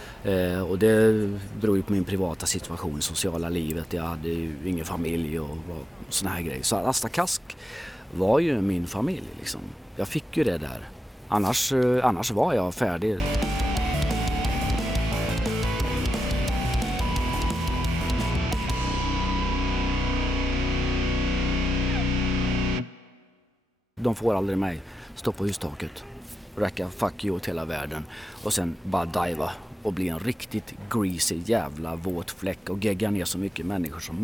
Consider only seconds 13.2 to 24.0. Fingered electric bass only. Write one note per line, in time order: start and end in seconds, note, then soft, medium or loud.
13.20 13.36 G1 loud
13.42 13.56 G1 medium
13.60 13.73 C1 medium
13.76 13.90 D1 medium
13.93 14.06 D2 medium
14.09 14.23 A1 medium
14.27 14.40 D1 medium
14.45 14.58 C1 medium
14.61 14.74 C1 medium
14.77 14.91 G1 medium
14.95 15.08 A1 medium
15.11 15.25 A1 medium
15.28 15.42 A1 medium
15.46 15.73 A1 medium
15.80 16.07 B0 loud
16.14 16.27 B0 medium
16.31 16.44 F#1 medium
16.48 16.62 B0 medium
16.64 16.78 B1 medium
16.81 16.95 F#1 medium
16.99 17.16 D#1 medium
17.16 17.30 E1 loud
17.33 17.46 E1 medium
17.50 17.64 E2 medium
17.67 17.81 E1 medium
17.85 17.98 E2 medium
18.01 18.14 E1 medium
18.17 18.45 A#1 medium
18.53 18.62 B0 medium
18.69 22.71 B0 medium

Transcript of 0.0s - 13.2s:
Eh, och det beror ju på min privata situation sociala livet. Jag hade ju ingen familj och, och såna här grejer. Så Asta Kask var ju min familj liksom. Jag fick ju det där. Annars, eh, annars var jag färdig.